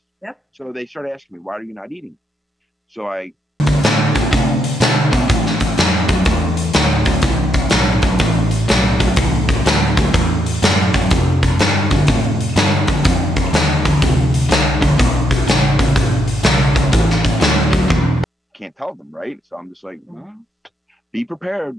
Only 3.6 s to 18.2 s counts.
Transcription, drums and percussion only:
3.67 kick, open hi-hat
3.84 snare, open hi-hat
4.15 kick, open hi-hat
4.33 kick, open hi-hat
4.64 open hi-hat
4.81 snare, open hi-hat
5.13 kick, open hi-hat
5.30 kick, open hi-hat
5.46 snare
5.60 kick, open hi-hat
5.78 snare, open hi-hat
6.09 kick, open hi-hat
6.25 kick, open hi-hat
6.57 open hi-hat
6.74 snare, open hi-hat
7.05 kick, open hi-hat
7.22 kick, open hi-hat
7.54 kick, open hi-hat
7.70 snare, open hi-hat
8.02 kick, open hi-hat
8.19 kick, open hi-hat
8.51 open hi-hat
8.69 snare, open hi-hat
9.00 kick, open hi-hat
9.16 kick, open hi-hat
9.49 kick, open hi-hat
9.66 snare, open hi-hat
9.97 kick, open hi-hat
10.14 kick, open hi-hat
10.46 open hi-hat
10.63 snare, open hi-hat
10.94 kick, open hi-hat
11.11 kick, open hi-hat
11.43 kick, open hi-hat
11.59 snare, open hi-hat
11.91 kick, open hi-hat
12.07 kick, open hi-hat
12.41 open hi-hat
12.56 snare, open hi-hat
12.87 kick, open hi-hat
13.05 kick, open hi-hat
13.36 kick, open hi-hat
13.54 snare, open hi-hat
13.85 kick, open hi-hat
14.02 kick, open hi-hat
14.34 open hi-hat
14.51 snare, open hi-hat
14.82 kick, open hi-hat
14.99 kick, open hi-hat
15.31 kick, open hi-hat
15.48 snare, open hi-hat
15.79 kick, open hi-hat
15.96 kick, open hi-hat
16.28 open hi-hat
16.44 snare, open hi-hat
16.76 kick, open hi-hat
16.93 kick, open hi-hat
17.10 snare
17.25 kick, open hi-hat
17.41 snare, open hi-hat
17.73 kick, open hi-hat
17.90 kick, high tom

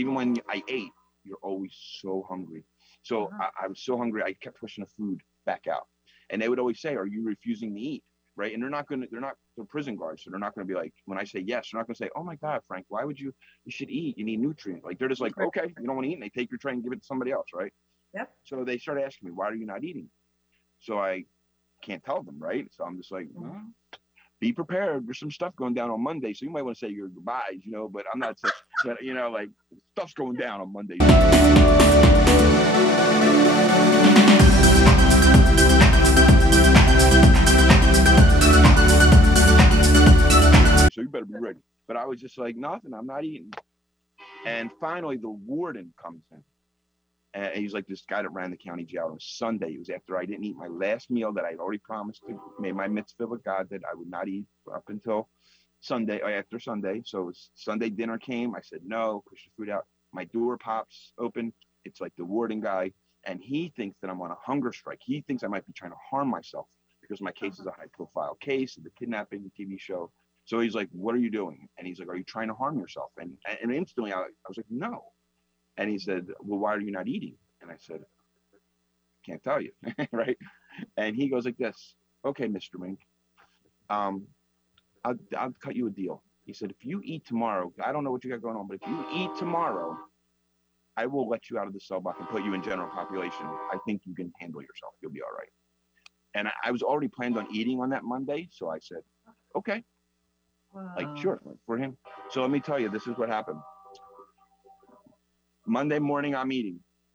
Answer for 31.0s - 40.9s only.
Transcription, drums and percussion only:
31.09 kick, snare, closed hi-hat
31.21 closed hi-hat
31.32 snare, open hi-hat
31.44 closed hi-hat
31.56 kick, snare, closed hi-hat
31.68 closed hi-hat
31.80 snare, open hi-hat
31.92 closed hi-hat
32.03 kick, snare, closed hi-hat
32.15 closed hi-hat
32.27 snare, open hi-hat
32.39 closed hi-hat
34.04 snare
34.16 snare
34.28 snare
34.39 kick, closed hi-hat, crash, cabasa
34.51 closed hi-hat, cabasa
34.63 open hi-hat, cabasa
34.75 closed hi-hat, cabasa
34.87 kick, clap, closed hi-hat, cabasa
34.99 closed hi-hat, cabasa
35.10 open hi-hat, cabasa
35.22 closed hi-hat, cabasa
35.34 kick, closed hi-hat, cabasa
35.46 closed hi-hat, cabasa
35.58 open hi-hat, cabasa
35.69 closed hi-hat, cabasa
35.81 kick, clap, closed hi-hat, cabasa
35.93 closed hi-hat, cabasa
36.05 open hi-hat, cabasa
36.17 closed hi-hat, cabasa
36.28 kick, closed hi-hat, cabasa
36.40 closed hi-hat, cabasa
36.52 open hi-hat, cabasa
36.64 closed hi-hat, cabasa
36.76 kick, clap, closed hi-hat, cabasa
36.88 closed hi-hat, cabasa
36.99 open hi-hat, cabasa
37.11 closed hi-hat, cabasa
37.23 kick, closed hi-hat, cabasa
37.35 clap, closed hi-hat, cabasa
37.46 open hi-hat, cabasa
37.58 closed hi-hat, cabasa
37.70 kick, clap, closed hi-hat, cabasa
37.82 closed hi-hat, cabasa
37.94 open hi-hat, cabasa
38.06 closed hi-hat, cabasa
38.17 kick, closed hi-hat, cabasa
38.29 closed hi-hat, cabasa
38.41 open hi-hat, cabasa
38.53 closed hi-hat, cabasa
38.65 kick, clap, closed hi-hat, cabasa
38.77 closed hi-hat, cabasa
38.88 open hi-hat, cabasa
39.00 closed hi-hat, cabasa
39.12 kick, closed hi-hat, cabasa
39.24 closed hi-hat, cabasa
39.36 open hi-hat, cabasa
39.47 closed hi-hat, cabasa
39.59 kick, clap, closed hi-hat, cabasa
39.71 closed hi-hat, cabasa
39.83 open hi-hat, cabasa
39.95 closed hi-hat, cabasa
40.06 kick, closed hi-hat, cabasa
40.18 closed hi-hat, cabasa
40.30 open hi-hat, cabasa
40.42 closed hi-hat, cabasa
40.54 kick, clap, closed hi-hat, cabasa
40.65 closed hi-hat, cabasa
40.77 open hi-hat, cabasa

